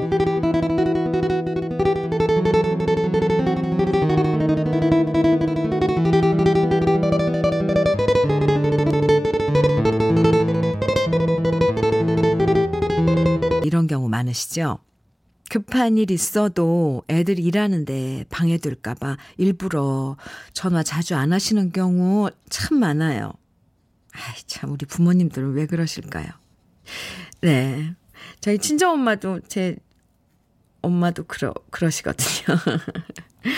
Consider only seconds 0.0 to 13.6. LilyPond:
\new Staff \with { instrumentName = "Nylon-string guitar" } { \time 6/8 \key e \minor \tempo 4. = 62 << { r32 g'32 g'32 g'32 r32 e'32 e'32 e'32 r32 fis'32 fis'32 fis'32 r32 fis'32 fis'32 fis'32 r32 fis'32 fis'32 fis'32 r32 g'32 g'32 g'32 | r32 a'32 a'32 a'32 r32 a'32 a'32 a'32 r32 a'32 a'32 a'32 r32 a'32 a'32 a'32 r32 fis'32 fis'32 fis'32 r32 g'32 g'32 g'32 | r32 fis'32 fis'32 fis'32 r32 dis'32 dis'32 dis'32 r32 e'32 e'32 e'32 r32 e'32 e'32 e'32 r32 e'32 e'32 e'32 r32 fis'32 fis'32 fis'32 | r32 g'32 g'32 g'32 r32 g'32 g'32 g'32 r32 g'32 g'32 g'32 r32 d''32 d''32 d''32 r32 d''32 d''32 d''32 r32 d''32 d''32 d''32 |
\key a \minor r32 b'32 b'32 b'32 r32 gis'32 gis'32 gis'32 r32 a'32 a'32 a'32 r32 a'32 a'32 a'32 r32 a'32 a'32 a'32 r32 b'32 b'32 b'32 | r32 a'32 a'32 a'32 r32 a'32 a'32 a'32 r32 b'32 b'32 b'32 r32 c''32 c''32 c''32 r32 b'32 b'32 b'32 r32 b'32 b'32 b'32 | r32 a'32 a'32 a'32 r32 a'32 a'32 a'32 r32 g'32 g'32 g'32 r32 gis'32 gis'32 gis'32 r32 c''32 c''32 c''32 r32 b'32 b'32 r32 | } \\ { e8 b8 e'8 b4 b8 | e8 fis8 c'8 fis8 c'8 fis8 | dis8 a8 b8 a8 b8 a8 | e8 g8 b8 g8 b8 g8 |
gis,8 d8 d'8 e'8 d'8 d8 | a,8 e4 gis,8 e8 e8 | a,8 e8 e8 e,8 e8 e8 | } >> }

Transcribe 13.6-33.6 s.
이런 경우 많으시죠? 급한 일 있어도 애들 일하는데 방해될까봐 일부러 전화 자주 안 하시는 경우 참 많아요. 아이, 참, 우리 부모님들은 왜 그러실까요? 네. 저희 친정엄마도 제 엄마도 그러, 그러시거든요.